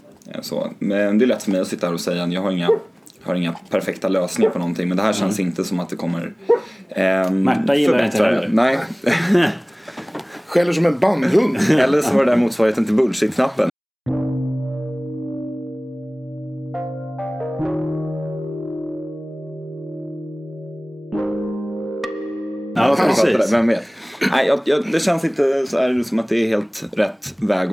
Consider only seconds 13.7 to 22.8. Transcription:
14.06 17.57 C3 medium
14.06 17.57 C4 medium
14.06 17.58 D#4 medium
14.11 16.71 A#4 medium
14.11 16.71 D5 medium
16.74 17.16 C5 medium
16.74 17.16 F5 medium
17.18 17.39 D5 medium
17.18 17.39 G5 medium
17.40 17.82 A#4 soft
17.40 17.82 D#5 medium
17.59 21.09 D#3 medium
17.59 21.10 D#4 medium
17.59 21.11 F4 medium
17.64 21.12 G4 medium
17.64 21.13 C#5 medium
21.12 22.75 G#3 medium
21.12 22.75 D#4 medium
21.12 22.75 G4 medium
21.17 22.75 A#4 medium
21.17 22.75 C5 medium
22.04 cross-stick loud

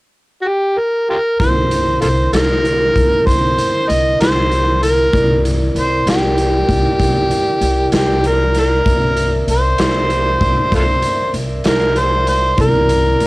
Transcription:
0.42 0.49 F#4 soft
0.47 0.80 G4 medium
0.79 1.09 A#4 medium
1.10 1.17 F4 soft
1.10 1.17 G4 soft
1.10 1.38 A#4 medium
1.40 1.98 C2 medium
1.40 5.10 D3 medium
1.40 5.10 E4 medium
1.40 5.10 A#4 medium
1.40 1.98 C5 medium
1.40 kick loud
1.40 closed hi-hat medium
1.71 closed hi-hat medium
2.01 2.31 C2 medium
2.01 2.07 F4 soft
2.01 2.08 A4 soft
2.01 2.31 C5 medium
2.01 closed hi-hat soft
2.33 2.91 C2 medium
2.33 3.22 A#4 medium
2.33 snare loud
2.33 closed hi-hat medium
2.65 closed hi-hat soft
2.96 3.10 C2 medium
2.96 kick medium
2.96 closed hi-hat medium
3.26 3.55 C2 medium
3.26 3.90 C5 medium
3.26 kick medium
3.26 closed hi-hat medium
3.58 closed hi-hat medium
3.89 4.18 C2 medium
3.89 4.20 D#5 medium
3.89 closed hi-hat medium
4.20 5.09 C2 medium
4.20 4.78 C5 medium
4.20 snare loud
4.20 closed hi-hat medium
4.51 closed hi-hat soft
4.83 5.41 A#4 medium
4.83 closed hi-hat medium
5.13 5.71 C2 medium
5.13 8.82 E4 medium
5.13 8.82 A#4 medium
5.13 8.83 D5 medium
5.13 kick medium
5.13 closed hi-hat medium
5.45 closed hi-hat medium
5.75 6.04 C2 medium
5.75 6.06 C5 medium
5.75 closed hi-hat soft
6.06 6.64 C2 medium
6.06 7.90 G4 medium
6.06 snare medium
6.06 closed hi-hat medium
6.38 closed hi-hat medium
6.68 6.83 C2 medium
6.68 kick medium
6.68 closed hi-hat medium
7.00 7.28 C2 medium
7.00 kick medium
7.00 closed hi-hat medium
7.31 closed hi-hat medium
7.61 7.90 C2 medium
7.61 closed hi-hat medium
7.92 8.82 C2 medium
7.92 8.28 G4 medium
7.92 snare loud
7.92 closed hi-hat medium
8.24 8.56 A#4 medium
8.24 closed hi-hat medium
8.54 snare soft
8.54 closed hi-hat medium
8.59 9.46 A#4 medium
8.84 9.44 C2 medium
8.84 12.55 A#4 medium
8.84 12.55 D5 medium
8.84 12.54 E5 medium
8.84 kick loud
8.84 closed hi-hat medium
9.17 closed hi-hat medium
9.48 9.76 C2 medium
9.48 10.70 C5 medium
9.48 closed hi-hat medium
9.78 10.37 C2 medium
9.78 snare loud
9.78 closed hi-hat medium
10.10 closed hi-hat soft
10.41 10.55 C2 medium
10.41 kick medium
10.41 closed hi-hat soft
10.72 11.01 C2 medium
10.72 10.83 F4 medium
10.72 10.83 A4 medium
10.72 11.32 C5 medium
10.72 kick medium
10.72 closed hi-hat medium
11.02 closed hi-hat medium
11.34 11.63 C2 medium
11.34 closed hi-hat soft
11.64 12.54 C2 medium
11.64 snare loud
11.64 closed hi-hat medium
11.68 11.99 A#4 medium
11.96 12.28 C5 medium
11.96 closed hi-hat soft
12.27 12.57 C5 medium
12.27 closed hi-hat medium
12.57 13.17 C2 medium
12.57 13.26 E4 medium
12.57 13.26 A#4 medium
12.57 13.26 D5 medium
12.57 kick loud
12.57 closed hi-hat medium
12.61 13.26 A#4 medium
12.89 closed hi-hat medium
13.20 13.26 C2 medium
13.20 closed hi-hat medium

